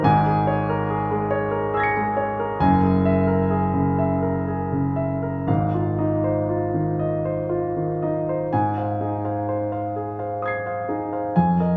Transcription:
0.03 2.55 G#1 medium
0.03 2.56 G#2 medium
0.03 0.38 G#5 medium
0.26 0.60 G#4 medium
0.47 0.81 C#5 medium
0.69 1.02 A#4 medium
0.90 1.23 G#4 medium
1.11 1.44 G#3 medium
1.31 1.64 C#5 medium
1.51 1.86 A#4 medium
1.74 2.08 G#4 medium
1.74 2.57 E6 soft
1.74 2.58 G#6 soft
1.80 2.60 A#6 soft
1.80 2.61 C#7 soft
1.97 2.31 G#3 medium
2.17 2.52 C#5 medium
2.40 2.61 A#4 medium
2.60 5.44 F#1 medium
2.60 5.45 F#2 medium
2.60 2.95 G#5 medium
2.83 3.18 G#4 soft
3.05 3.41 E5 medium
3.27 3.64 A#4 soft
3.50 3.88 G#4 medium
3.73 4.12 C#3 soft
3.99 4.38 E5 medium
4.22 4.62 A#4 soft
4.48 4.87 G#4 soft
4.72 5.12 C#3 soft
4.96 5.37 E5 soft
5.22 5.48 A#4 soft
5.47 8.48 G#1 soft
5.47 8.48 G#2 soft
5.47 5.89 F5 medium
5.74 6.14 F4 soft
5.99 6.39 D#4 soft
5.99 6.39 D#5 soft
6.24 6.64 C5 soft
6.49 6.89 F4 soft
6.74 7.14 D#3 soft
6.99 7.40 D#5 soft
7.25 7.65 C5 soft
7.49 7.91 F4 soft
7.76 8.18 D#3 soft
8.03 8.43 D#4 soft
8.03 8.43 D#5 soft
8.29 8.53 C5 soft
8.53 11.30 G#2 soft
8.53 8.91 G#5 medium
8.78 8.99 C5 soft
8.78 8.98 F5 soft
9.01 9.38 D#4 soft
9.01 9.38 G#4 soft
9.25 9.46 C5 soft
9.25 9.46 F5 soft
9.49 9.71 C5 soft
9.72 9.93 C5 soft
9.72 9.93 F5 soft
9.96 10.33 G#4 soft
10.19 10.40 C5 soft
10.19 10.39 F5 soft
10.42 10.65 C5 soft
10.42 11.30 D#6 soft
10.42 11.32 G#6 soft
10.48 11.33 C7 soft
10.66 10.86 C5 soft
10.66 10.86 F5 soft
10.88 11.25 D#4 soft
10.88 11.25 G#4 soft
11.13 11.33 C5 soft
11.13 11.33 F5 soft
11.36 11.76 F2 medium
11.36 11.73 G#5 medium
11.60 11.76 A#4 soft
11.60 11.76 D#5 soft

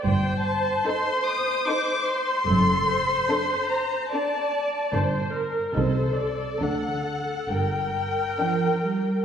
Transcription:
0.04 0.71 G1 soft
0.04 0.71 G2 medium
0.04 2.45 C5 medium
0.04 0.43 G5 medium
0.47 0.87 A5 medium
0.87 1.48 D#4 soft
0.87 1.48 A4 medium
0.87 1.28 C6 medium
1.27 1.68 D#6 medium
1.68 2.28 D#4 soft
1.68 2.29 A4 soft
1.68 2.08 D6 medium
2.08 3.71 C6 medium
2.48 3.13 F#1 medium
2.48 3.13 F#2 medium
2.48 2.88 A4 medium
2.89 4.12 C5 medium
3.30 3.92 D4 soft
3.30 3.92 A4 medium
3.70 4.12 A#5 medium
4.13 4.74 D4 soft
4.13 4.74 A4 soft
4.13 4.93 D5 medium
4.13 4.92 A5 medium
4.93 5.60 G1 soft
4.93 5.60 G2 medium
4.93 5.56 D4 soft
4.93 5.56 A#4 soft
4.93 5.35 C5 soft
5.35 5.77 A#4 soft
5.75 6.44 C2 soft
5.75 6.44 C3 soft
5.75 6.40 D#4 soft
5.75 6.60 A4 soft
5.75 6.39 A4 soft
5.75 6.15 C5 soft
6.18 6.60 D5 soft
6.59 7.31 D2 soft
6.59 7.31 D3 soft
6.59 7.26 D4 soft
6.59 7.26 A4 soft
6.59 7.47 A4 soft
6.59 7.48 F#5 soft
7.48 8.22 G1 soft
7.48 8.22 G2 soft
7.48 9.24 A#4 soft
7.48 9.24 G5 medium
8.39 8.82 F3 soft
8.39 9.08 D4 soft
8.39 9.08 A#4 soft
8.86 9.24 G3 soft

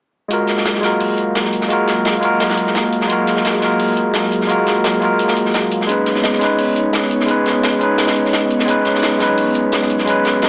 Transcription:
0.28 5.85 F#3 medium
0.28 0.79 G#3 medium
0.28 5.85 A#3 medium
0.28 0.81 F4 medium
0.28 0.82 F#4 medium
0.28 8.64 G#4 medium
0.28 5.85 F5 medium
0.28 closed hi-hat medium
0.33 0.82 A#4 medium
0.47 snare soft
0.47 closed hi-hat medium
0.57 snare soft
0.66 snare loud
0.66 closed hi-hat medium
0.75 snare soft
0.81 1.67 G#3 medium
0.81 1.68 F4 medium
0.81 1.69 F#4 medium
0.81 snare medium
0.81 closed hi-hat medium
0.85 1.69 A#4 medium
1.00 closed hi-hat medium
1.00 open hi-hat medium
1.17 closed hi-hat medium
1.35 snare loud
1.35 closed hi-hat medium
1.45 snare soft
1.53 closed hi-hat medium
1.61 snare soft
1.68 2.19 G#3 medium
1.68 2.20 F4 medium
1.68 2.21 F#4 medium
1.68 closed hi-hat medium
1.73 2.22 A#4 loud
1.88 snare soft
1.88 closed hi-hat medium
2.05 snare loud
2.05 closed hi-hat medium
2.14 closed hi-hat soft
2.20 3.06 G#3 medium
2.20 3.07 F4 medium
2.20 3.08 F#4 medium
2.20 closed hi-hat medium
2.25 3.09 A#4 medium
2.40 snare medium
2.40 closed hi-hat medium
2.49 snare medium
2.49 closed hi-hat medium
2.57 closed hi-hat medium
2.67 snare soft
2.75 snare loud
2.75 closed hi-hat medium
2.93 closed hi-hat medium
3.01 snare soft
3.08 3.59 G#3 medium
3.08 3.60 F4 medium
3.08 3.61 F#4 medium
3.08 closed hi-hat medium
3.12 3.61 A#4 medium
3.27 snare soft
3.27 closed hi-hat medium
3.37 snare soft
3.45 snare loud
3.45 closed hi-hat medium
3.53 snare soft
3.60 4.46 G#3 medium
3.60 4.47 F4 medium
3.60 4.48 F#4 medium
3.60 snare medium
3.60 closed hi-hat medium
3.65 4.49 A#4 medium
3.80 closed hi-hat medium
3.80 open hi-hat medium
3.97 closed hi-hat medium
4.14 snare loud
4.14 closed hi-hat medium
4.23 snare soft
4.32 closed hi-hat medium
4.41 snare soft
4.47 4.98 G#3 medium
4.47 4.99 F4 medium
4.47 5.00 F#4 medium
4.47 closed hi-hat medium
4.52 5.01 A#4 medium
4.66 snare medium
4.66 closed hi-hat medium
4.84 snare loud
4.84 closed hi-hat medium
4.94 closed hi-hat soft
4.99 5.85 G#3 medium
4.99 5.87 F4 medium
4.99 5.87 F#4 medium
4.99 closed hi-hat medium
5.04 5.88 A#4 medium
5.19 closed hi-hat medium
5.28 snare medium
5.37 closed hi-hat medium
5.46 snare soft
5.54 snare loud
5.54 closed hi-hat medium
5.72 closed hi-hat medium
5.81 snare soft
5.87 6.38 G#3 medium
5.87 10.49 B3 medium
5.87 6.39 C#4 medium
5.87 10.49 D#4 medium
5.87 6.40 D#4 medium
5.87 10.49 C#5 medium
5.87 closed hi-hat medium
5.91 6.41 B4 medium
6.06 snare soft
6.06 closed hi-hat medium
6.16 snare soft
6.24 snare loud
6.24 closed hi-hat medium
6.33 snare soft
6.39 7.25 G#3 medium
6.39 7.26 C#4 medium
6.39 7.27 D#4 medium
6.39 snare medium
6.39 closed hi-hat medium
6.44 7.28 B4 medium
6.58 closed hi-hat medium
6.58 open hi-hat medium
6.76 closed hi-hat medium
6.93 snare loud
6.93 closed hi-hat medium
7.03 snare soft
7.11 closed hi-hat medium
7.20 snare soft
7.26 7.77 G#3 medium
7.26 7.78 C#4 medium
7.26 7.79 D#4 medium
7.26 closed hi-hat medium
7.31 7.80 B4 medium
7.46 snare soft
7.46 closed hi-hat medium
7.63 snare loud
7.63 closed hi-hat medium
7.72 closed hi-hat soft
7.78 8.64 G#3 medium
7.78 8.66 C#4 medium
7.78 8.66 D#4 medium
7.78 closed hi-hat medium
7.83 8.67 B4 medium
7.98 snare medium
7.98 closed hi-hat medium
8.07 snare medium
8.07 closed hi-hat medium
8.15 closed hi-hat medium
8.25 snare soft
8.33 snare loud
8.33 closed hi-hat medium
8.50 closed hi-hat medium
8.59 snare medium
8.66 10.49 F#3 medium
8.66 9.17 G#3 medium
8.66 9.18 C#4 medium
8.66 9.19 D#4 medium
8.66 closed hi-hat medium
8.70 9.20 B4 loud
8.85 snare soft
8.85 closed hi-hat medium
8.95 snare soft
9.03 snare loud
9.03 closed hi-hat medium
9.12 snare soft
9.18 10.04 G#3 medium
9.18 10.05 C#4 medium
9.18 10.06 D#4 medium
9.18 snare medium
9.18 closed hi-hat medium
9.23 10.07 B4 medium
9.38 closed hi-hat medium
9.38 open hi-hat medium
9.55 closed hi-hat medium
9.72 snare loud
9.72 closed hi-hat medium
9.82 snare soft
9.90 closed hi-hat medium
9.98 snare soft
10.05 10.49 G#3 medium
10.05 10.49 C#4 medium
10.05 10.49 D#4 medium
10.05 closed hi-hat medium
10.10 10.49 B4 loud
10.25 snare soft
10.25 closed hi-hat medium
10.42 snare loud
10.42 closed hi-hat medium

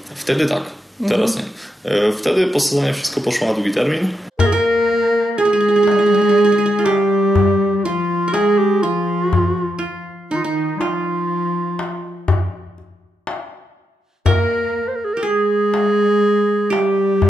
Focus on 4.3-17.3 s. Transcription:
4.39 4.53 A#3 medium
4.39 4.48 A#4 loud
4.39 4.52 A#4 medium
4.39 darbuka dum medium
4.46 4.55 G#4 medium
4.52 5.39 A#3 medium
4.52 5.66 A#4 medium
4.52 5.31 A#4 loud
4.64 darbuka ka soft
5.31 5.39 A#4 medium
5.38 6.87 G#3 medium
5.38 6.87 G#4 loud
5.38 5.45 G#4 medium
5.38 darbuka ka soft
5.45 5.53 G#4 medium
5.53 5.60 G#4 medium
5.60 5.68 G#4 medium
5.68 5.76 G#4 medium
5.76 5.83 G#4 medium
5.83 5.91 G#4 medium
5.88 5.98 G#4 soft
5.88 darbuka tek medium
5.99 6.06 G#4 medium
6.06 6.14 G#4 soft
6.14 6.21 G#4 medium
6.21 6.29 G#4 soft
6.29 6.38 G#4 medium
6.38 6.44 G#4 medium
6.44 6.52 G#4 medium
6.52 6.58 G#4 medium
6.58 6.65 G#4 medium
6.66 6.92 G#4 medium
6.79 7.85 F4 medium
6.85 7.87 G3 medium
6.85 7.77 G4 medium
6.85 8.11 G4 medium
6.85 darbuka tek medium
7.35 darbuka dum medium
7.77 7.86 G4 medium
7.84 8.34 F3 medium
7.84 8.35 F4 medium
7.84 8.83 F4 medium
7.84 darbuka ka soft
8.28 9.41 A#4 medium
8.33 8.84 G#3 medium
8.33 8.60 G#4 medium
8.33 9.55 G#4 medium
8.33 darbuka tek medium
8.58 8.84 G4 medium
8.82 10.04 F3 medium
8.82 9.25 F4 medium
8.82 9.78 F4 medium
9.25 9.37 F#4 medium
9.33 darbuka dum medium
9.37 9.49 F4 medium
9.49 9.61 F#4 medium
9.58 10.03 F4 medium
9.58 darbuka ka soft
9.79 10.81 F4 medium
10.31 10.45 D#3 medium
10.31 10.44 D#4 medium
10.31 10.38 D#4 medium
10.31 darbuka ka soft
10.36 10.46 F4 medium
10.44 10.77 D#3 medium
10.44 11.89 D#4 medium
10.44 10.81 D#4 medium
10.76 10.84 G3 medium
10.80 12.29 F3 medium
10.80 12.28 F4 medium
10.80 12.25 F4 medium
10.80 darbuka tek medium
11.79 darbuka tek medium
12.28 darbuka dum loud
12.78 darbuka ka soft
13.27 darbuka tek medium
14.26 14.84 A#3 medium
14.26 15.39 A#4 medium
14.26 14.90 A#4 loud
14.26 darbuka dum loud
14.51 darbuka ka soft
14.88 14.97 C5 medium
14.96 15.06 A#4 medium
15.05 15.15 G#4 medium
15.14 15.29 G4 medium
15.14 15.24 A#4 medium
15.23 16.75 G#3 medium
15.23 16.76 G#4 medium
15.23 16.72 G#4 loud
15.74 darbuka tek medium
16.70 17.29 G3 medium
16.70 17.29 G4 medium
16.70 darbuka tek medium
17.22 darbuka dum medium

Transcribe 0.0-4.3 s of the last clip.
Wtedy tak, teraz mhm. nie. E, wtedy po sezonie wszystko poszło na długi termin